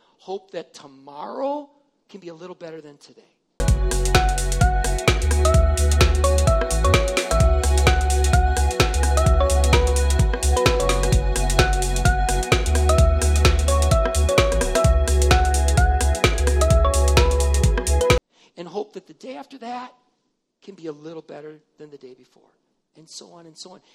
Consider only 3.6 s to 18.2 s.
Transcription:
Already playing: F#4 B4 E5 F#5 G#5
3.68 F#1, kick, closed hi-hat
3.91 F#1, cross-stick, open hi-hat
4.05 closed hi-hat
4.15 F#5, kick, snare
4.29 closed hi-hat
4.38 open hi-hat
4.52 closed hi-hat
4.61 F#1 F#5, kick, closed hi-hat
4.84 F#1, cross-stick, open hi-hat
4.98 closed hi-hat
5.08 kick, snare
5.22 D2, closed hi-hat
5.31 cross-stick, open hi-hat
5.45 E5, closed hi-hat
5.54 D2, kick, closed hi-hat
5.77 D2, open hi-hat
5.92 closed hi-hat
6.01 kick, snare
6.15 closed hi-hat
6.24 C#5, open hi-hat
6.38 closed hi-hat
6.47 E5, kick, closed hi-hat
6.61 cross-stick
6.70 A1, open hi-hat
6.84 F#2 C#5, closed hi-hat
6.94 C#5, kick, snare
7.08 closed hi-hat
7.17 snare, open hi-hat
7.31 A1 E5, cross-stick, closed hi-hat
7.40 C#2, kick, closed hi-hat
7.64 C#2, cross-stick, open hi-hat
7.78 closed hi-hat
7.87 F#5, kick, snare
8.01 closed hi-hat
8.10 open hi-hat
8.24 closed hi-hat
8.33 C#2 F#5, kick, closed hi-hat
8.57 C#2, cross-stick, open hi-hat
8.71 closed hi-hat
8.80 kick, snare
8.94 C#2, closed hi-hat
9.03 cross-stick, open hi-hat
9.17 E5, closed hi-hat
9.26 C#2, kick, closed hi-hat
9.40 C#5
9.50 C#2, open hi-hat
9.64 closed hi-hat
9.73 B4, kick, snare
9.87 closed hi-hat
9.96 open hi-hat
10.10 closed hi-hat
10.19 kick, closed hi-hat
10.34 cross-stick
10.43 C#2, open hi-hat
10.56 B4, closed hi-hat
10.66 B4, kick, snare
10.80 F#1 C#5, closed hi-hat
10.89 snare, open hi-hat
11.03 cross-stick, closed hi-hat
11.12 F#1, kick, closed hi-hat
11.36 F#1, cross-stick, open hi-hat
11.50 closed hi-hat
11.59 F#5, kick, snare
11.73 closed hi-hat
11.82 open hi-hat
11.96 closed hi-hat
12.05 F#1 F#5, kick, closed hi-hat
12.29 F#1, cross-stick, open hi-hat
12.43 closed hi-hat
12.52 kick, snare
12.66 D2, closed hi-hat
12.75 cross-stick, open hi-hat
12.89 E5, closed hi-hat
12.98 D2, kick, closed hi-hat
13.22 D2, cross-stick, open hi-hat
13.36 closed hi-hat
13.45 kick, snare
13.59 closed hi-hat
13.68 C#5, open hi-hat
13.82 closed hi-hat
13.91 E5, kick, closed hi-hat
14.05 cross-stick
14.15 D2, open hi-hat
14.29 C#5, closed hi-hat
14.38 C#5, kick, snare
14.52 A1, cross-stick, closed hi-hat
14.61 D1, cross-stick, open hi-hat
14.75 E5, cross-stick, closed hi-hat
14.84 C#2 G#4 G#5, kick, closed hi-hat
15.08 C#2, cross-stick, open hi-hat
15.22 closed hi-hat
15.31 F#5, kick, snare
15.45 closed hi-hat
15.54 open hi-hat
15.68 closed hi-hat
15.77 C#2 F#5, kick, closed hi-hat
16.01 C#2, cross-stick, open hi-hat
16.15 closed hi-hat
16.24 kick, snare
16.38 C#2, closed hi-hat
16.47 cross-stick, open hi-hat
16.61 E5, closed hi-hat
16.70 C#2, kick, closed hi-hat
16.85 C#5
16.94 C#2, open hi-hat
17.08 closed hi-hat
17.17 B4, kick, snare
17.31 closed hi-hat
17.40 open hi-hat
17.54 closed hi-hat
17.64 kick, closed hi-hat
17.78 cross-stick
17.87 C#2, open hi-hat
18.01 B4, closed hi-hat
18.10 B4, kick, snare

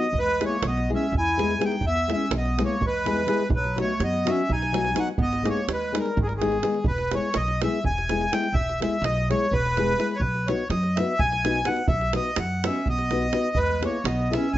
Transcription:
Already playing: B3 D#5
0.03 davul high
0.13 E2, davul low
0.19 G#3 B4
0.28 davul high
0.40 G#3 B3 E4 G#4, davul high
0.45 A#3 C#5
0.62 B1, davul high
0.67 B3 D#5
0.77 davul high
0.89 G#3 B3 E4 G#4
0.94 C#4 E5
1.12 E2, davul low
1.18 E4 G#5
1.37 G#3 B3 E4 G#4, davul high
1.51 davul high
1.59 G#3 B3 E4 G#4, davul high
1.65 D#4 G5
1.72 davul high
1.81 E2, davul low
1.87 B3 E5
1.95 davul high
2.08 G#3 B3 E4 G#4, davul high
2.13 C#4 E5
2.31 B1, davul high
2.37 B3 D#5
2.46 davul high
2.58 G#3 B3 E4 G#4, davul high
2.63 A#3 C#5
2.81 E2 G#3, davul low
2.87 B4
3.05 G#3 B3 E4 G#4, davul high
3.17 davul high
3.27 G#3 B3 E4 G#4, davul high
3.40 davul high
3.50 B1 F#3, davul low
3.56 B4
3.64 davul high
3.76 F#3 B3 D#4 F#4, davul high
3.81 A3 C#5
4.00 F#2 B3, davul high
4.04 D#5
4.13 davul high
4.25 F#3 B3 D#4 F#4, davul high
4.29 C#4 E5
4.49 B1 D#4 G#5, davul low
4.62 davul high
4.73 F#3 B3 D#4 F#4, davul high
4.85 davul high
4.94 F#3 B3 D#4 F#4, davul high
4.98 D#4 F#5
5.07 davul high
5.18 G#1 B3, davul low
5.22 D#5
5.33 davul high
5.43 G#3 A#3 B3 D#4 G#4, davul high
5.50 C#5
5.57 davul high
5.68 D#2 G#3, davul high
5.73 B4
5.82 davul high
5.92 G#3 B3 D#4 G#4, davul high
5.96 G3 A#4
6.06 davul high
6.17 G#1 D#3, davul low
6.23 G3 G#4 A#4
6.29 davul high
6.35 D#3 G#4
6.41 G#3 B3 D#4 G#4, davul high
6.52 davul high
6.63 G#3 B3 D#4 G#4, davul high
6.74 davul high
6.84 E1 B4, davul low
6.98 davul high
7.11 G#3 B3 E4 G#4 C#5, davul high
7.34 B1 D#5, davul high
7.48 davul high
7.62 G#3 B3 E4 G#4 E5, davul high
7.84 E1 G#5, davul low
7.98 davul high
8.09 G#3 B3 E4 G#4, davul high
8.21 davul high
8.32 G#3 B3 E4 G#4 G5, davul high
8.44 davul high
8.53 E1 E5, davul low
8.69 davul high
8.80 G#3 B3 E4 G#4 E5, davul high
9.02 B1 D#5, davul high
9.17 davul high
9.30 G#3 B3 E4 G#4 C#5, davul high
9.51 E1 B4, davul low
9.66 davul high
9.77 G#3 B3 E4 G#4, davul high
9.89 davul high
9.98 G#3 B3 E4 G#4, davul high
10.11 davul high
10.15 C#5
10.20 B1 B4, davul low
10.35 davul high
10.47 B3 D#4 F#4 B4 C#5, davul high
10.70 F#2 D#5, davul high
10.83 davul high
10.96 B3 D#4 E5, davul high
11.00 F#4 B4
11.19 B1 G#5, davul low
11.32 davul high
11.44 B3 D#4 F#4 B4, davul high
11.55 davul high
11.65 B3 D#4 F#4 B4 F#5, davul high
11.77 davul high
11.88 B1 E5, davul low
12.01 davul high
12.13 B3 D#4 F#4 B4 D#5, davul high
12.36 F#2 F#5, davul high
12.64 B3 C#4 D#4 F#4 B4 E5, davul high
12.75 davul high
12.86 B1 B3 D#5, davul low
12.98 davul high
13.11 B3 D#4 F#4 B4, davul high
13.22 davul high
13.33 B3 D#4 F#4 B4, davul high
13.55 E2 G#3 B4, davul low
13.70 davul high
13.81 A#3 B3 E4 G#4 B4, davul high
13.85 C#5
14.04 B1 B3 D#5, davul high
14.20 davul high
14.31 B3 E4 G#4 B4 E5, davul high
14.36 C#4
14.53 E2 G#5

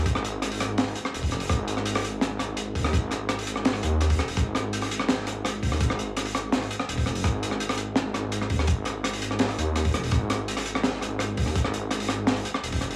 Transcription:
0.06 G#1, kick, closed hi-hat
0.15 cross-stick
0.24 closed hi-hat
0.42 cross-stick, closed hi-hat
0.52 open hi-hat
0.60 cross-stick, closed hi-hat
0.78 snare, closed hi-hat
0.87 cross-stick, open hi-hat
0.95 closed hi-hat
1.05 cross-stick
1.13 D#1, closed hi-hat
1.23 kick, open hi-hat
1.31 F#1, cross-stick, closed hi-hat
1.40 open hi-hat
1.49 G#1, kick, cross-stick, closed hi-hat
1.68 closed hi-hat
1.77 cross-stick
1.85 closed hi-hat
1.95 cross-stick, open hi-hat
2.04 closed hi-hat
2.21 cross-stick, snare, closed hi-hat
2.39 G#1, cross-stick, closed hi-hat
2.57 closed hi-hat
2.75 D#2, kick, open hi-hat
2.84 cross-stick
2.93 G#1, kick, closed hi-hat
3.11 cross-stick, closed hi-hat
3.29 cross-stick, closed hi-hat
3.39 open hi-hat
3.47 closed hi-hat
3.56 cross-stick
3.65 snare, closed hi-hat
3.73 cross-stick, open hi-hat
3.83 D#2, closed hi-hat
4.01 cross-stick, closed hi-hat
4.10 kick, open hi-hat
4.19 D#1, cross-stick, closed hi-hat
4.28 open hi-hat
4.37 G#1, kick, cross-stick, closed hi-hat
4.55 cross-stick, closed hi-hat
4.73 closed hi-hat
4.81 cross-stick, open hi-hat
4.91 closed hi-hat
4.99 cross-stick
5.09 snare, closed hi-hat
5.27 G#1, cross-stick, closed hi-hat
5.45 cross-stick, closed hi-hat
5.63 D#2, kick, open hi-hat
5.72 cross-stick
5.81 G#1, kick, closed hi-hat
5.90 cross-stick
5.99 closed hi-hat
6.17 cross-stick, closed hi-hat
6.25 open hi-hat
6.35 cross-stick, closed hi-hat
6.52 snare, closed hi-hat
6.62 cross-stick, open hi-hat
6.71 closed hi-hat
6.80 cross-stick
6.88 D#1, closed hi-hat
6.98 kick, open hi-hat
7.06 F#1, cross-stick, closed hi-hat
7.15 open hi-hat
7.24 G#1, kick, cross-stick, closed hi-hat
7.43 closed hi-hat
7.51 cross-stick
7.60 closed hi-hat
7.69 cross-stick, open hi-hat
7.77 closed hi-hat
7.96 cross-stick, snare, closed hi-hat
8.14 G#1, cross-stick, closed hi-hat
8.32 closed hi-hat
8.42 cross-stick
8.50 D#2, kick, open hi-hat
8.59 cross-stick
8.67 G#1, kick, closed hi-hat
8.85 cross-stick, closed hi-hat
9.04 cross-stick, closed hi-hat
9.13 open hi-hat
9.22 closed hi-hat
9.31 cross-stick
9.39 snare, closed hi-hat
9.49 cross-stick, open hi-hat
9.58 D#2, closed hi-hat
9.76 cross-stick, closed hi-hat
9.85 kick, open hi-hat
9.94 D#1, cross-stick, closed hi-hat
10.04 open hi-hat
10.11 G#1, kick, cross-stick, closed hi-hat
10.30 cross-stick, closed hi-hat
10.48 closed hi-hat
10.57 cross-stick, open hi-hat
10.65 closed hi-hat
10.75 cross-stick
10.83 snare, closed hi-hat
11.01 G#1, cross-stick, closed hi-hat
11.19 cross-stick, closed hi-hat
11.37 D#2, kick, open hi-hat
11.46 cross-stick
11.56 G#1, kick, closed hi-hat
11.64 cross-stick
11.74 closed hi-hat
11.91 cross-stick, closed hi-hat
12.00 open hi-hat
12.09 cross-stick, closed hi-hat
12.27 snare, closed hi-hat
12.36 cross-stick, open hi-hat
12.45 closed hi-hat
12.54 cross-stick
12.63 D#1, closed hi-hat
12.72 kick, open hi-hat
12.81 F#1, cross-stick, closed hi-hat
12.91 open hi-hat

